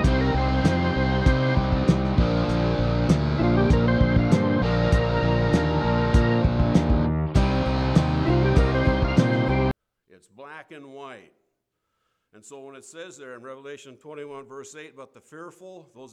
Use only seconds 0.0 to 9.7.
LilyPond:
<<
  \new Staff \with { instrumentName = "Tonewheel organ" } { \time 4/4 \key c \minor \tempo 4 = 98 c''16 bes'16 c''2 r4. | r4. <e' f'>16 g'16 bes'16 c''8 f''16 c''8 bes'8~ | bes'2~ bes'8 r4. | r4. <e' f'>16 g'16 bes'16 c''8 f''16 c''8 <g' c''>8 | }
  \new Staff \with { instrumentName = "Steel-string acoustic guitar" } { \time 4/4 \key c \minor r1 | r1 | r1 | <c g c' ees' g'>8 <c' ees' g'>8 <g c' ees' g'>8 <c' ees' g'>8 <c g c' ees' g'>8 <c' ees' g'>8 <g c' ees' g'>8 <c' ees' g'>8 | }
  \new Staff \with { instrumentName = "Overdriven electric guitar" } { \clef bass \time 4/4 \key c \minor <c g c' ees' g'>2 <c g c' ees' g'>4. <bes, d f bes d'>8~ | <bes, d f bes d'>4. <bes, d f bes d'>2 <bes, d f bes d'>8~ | <bes, d f bes d'>4. <bes, d f bes d'>2 r8 | <c g c' ees'>2 <c g c' ees'>2 | }
  \new Staff \with { instrumentName = "Distorted electric guitar" } { \clef bass \time 4/4 \key c \minor <c g c'>2.~ <c g c'>8 <bes, f bes>8~ | <bes, f bes>2.~ <bes, f bes>8 <bes, f bes>8~ | <bes, f bes>2.~ <bes, f bes>8 r8 | <c g c'>1 | }
  \new Staff \with { instrumentName = "Fingered electric bass" } { \clef bass \time 4/4 \key c \minor c,8 c,8 f,8 c,8 c8 c,8 c,8 bes,,8 | bes,,8 bes,,8 d,8 bes,,8 bes,,8 bes,,8 g,8 bes,,8 | bes,,8 bes,,8 ees,8 bes,,8 bes,8 bes,,8 ees,4 | c,8 c,8 ees,8 c,8 c,8 c,8 bes,8 c,8 | }
  \new DrumStaff \with { instrumentName = "Drums" } \drummode { \time 4/4 <hh bd>4 <hh sn>4 <hh bd>8 bd16 bd16 <hh sn>16 sn16 bd8 | hh4 <hh sn>4 <hh bd>8 bd16 bd16 <hh sn>4 | <hh bd>4 <hh sn>4 <hh bd>8 bd16 bd16 <hh sn>16 bd8. | <hh bd>4 <hh sn>4 <hh bd>8 bd16 bd16 <hh sn>16 sn8. | }
>>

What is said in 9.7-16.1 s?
It's black and white. And so when it says there in Revelation 21, verse 8, about the fearful, those